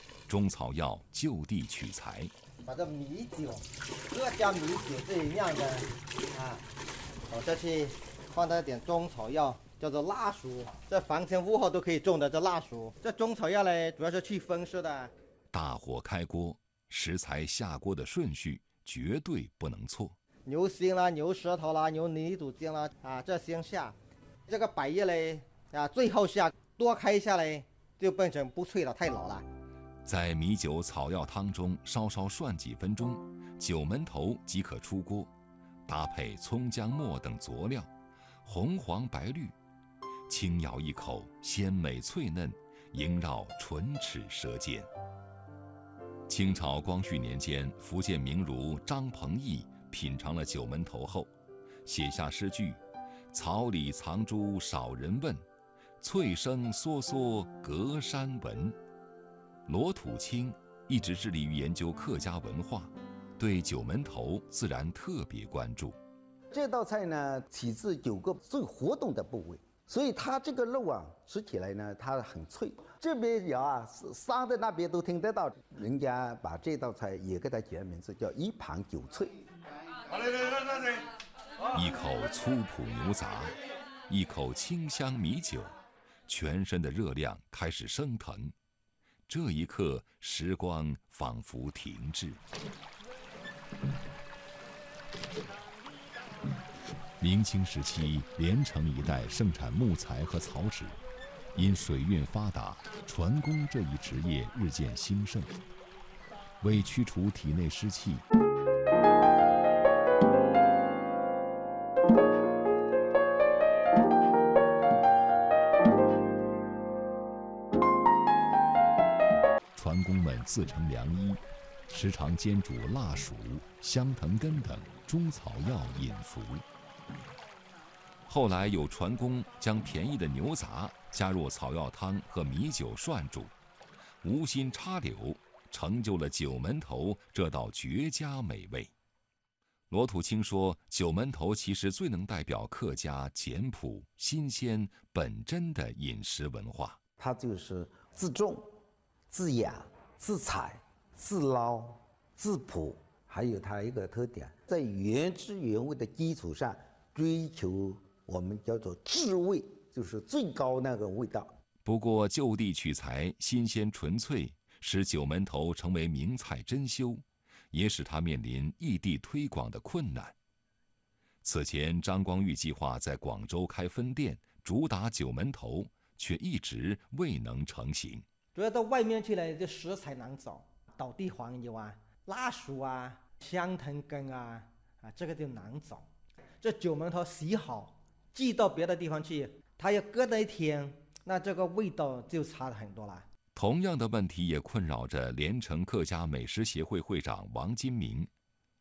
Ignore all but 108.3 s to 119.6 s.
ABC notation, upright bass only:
X:1
M:4/4
L:1/8
Q:"Swing" 1/4=64
K:Dblyd
V:1 name="Upright bass" clef=bass
D,,4 A,,,4 | B,,,4 E,,2 B,,,2 | A,,,4 E,,2- (3E,, F,, =D,, |]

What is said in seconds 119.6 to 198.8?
船工们自成良医，时常煎煮辣薯、香藤根等中草药饮服。后来有船工将便宜的牛杂加入草药汤和米酒涮煮，无心插柳。成就了九门头这道绝佳美味。罗土清说：“九门头其实最能代表客家简朴、新鲜、本真的饮食文化。它就是自种、自养、自采、自捞、自朴，还有它一个特点，在原汁原味的基础上追求我们叫做至味，就是最高那个味道。不过就地取材，新鲜纯粹。”使九门头成为名菜珍馐，也使他面临异地推广的困难。此前，张光玉计划在广州开分店，主打九门头，却一直未能成型。主要到外面去了，这食材难找，倒地黄油啊、辣薯啊、香藤根啊，啊，这个就难找。这九门头洗好，寄到别的地方去，它要搁那一天，那这个味道就差很多了。同样的问题也困扰着连城客家美食协会会长王金明。